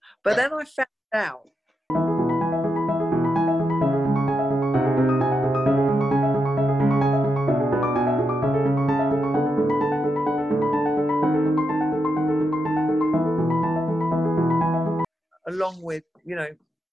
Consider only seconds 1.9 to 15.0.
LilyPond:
<<
  \new Staff \with { instrumentName = "Grand piano" } { \time 4/4 \key cis \minor \tempo 4 = 129 << { e''16 gis'16 b,16 b''16 gis''16 e''16 gis'16 b''16 e''16 gis'16 b,16 b''16 gis''16 e''16 gis'16 b''16 | e''16 gis'16 gis16 cis'''16 gis''16 e''16 gis'16 cis'''16 fis''16 gis'16 bis16 dis'''16 gis''16 fis''16 gis'16 dis'''16 | e''16 gis'16 gis16 cis'''16 gis''16 e''16 gis'16 cis'''16 e''16 gis'16 gis16 cis'''16 gis''16 e''16 gis'16 cis'''16 | \key e \mixolydian e''16 gis'16 b16 d'''16 gis''16 e''16 gis'16 d'''16 e''16 a'16 cis16 cis'''16 a''16 e''16 a'16 cis'''16 |
fis''16 a'16 a,16 b''16 a''16 fis''16 a'16 b''16 fis''16 a'16 a,16 b''16 a''16 fis''16 a'16 b''16 | fis''16 a'16 r16 bis''16 a''16 fis''16 a'16 bis''16 fis''16 a'16 dis16 bis''16 a''16 fis''16 a'16 bis''16 | e''16 a'16 b,16 b''16 a''16 e''16 a'16 b''16 e''16 gis'16 b,16 b''16 gis''16 e''16 gis'16 b''16 | } \\ { b1 | cis'2 dis'2 | cis'1 | d'2 cis'2 |
b1 | bis1 | b2 b2 | } >> }
  \new Staff \with { instrumentName = "Grand piano" } { \clef bass \time 4/4 \key cis \minor e8 e8 e8 e8 e8 e8 e8 e8 | cis8 cis8 cis8 cis8 bis,8 bis,8 bis,8 bis,8 | cis8 cis8 cis8 cis8 cis8 cis8 cis8 cis8 | \key e \mixolydian b,8 b,8 b,8 b,8 cis8 r8 cis8 cis8 |
d8 d8 d8 d8 d8 d8 d8 d8 | dis8 dis8 dis8 dis8 dis8 r8 dis8 dis8 | e8 e8 e8 e8 e8 e8 e8 e8 | }
>>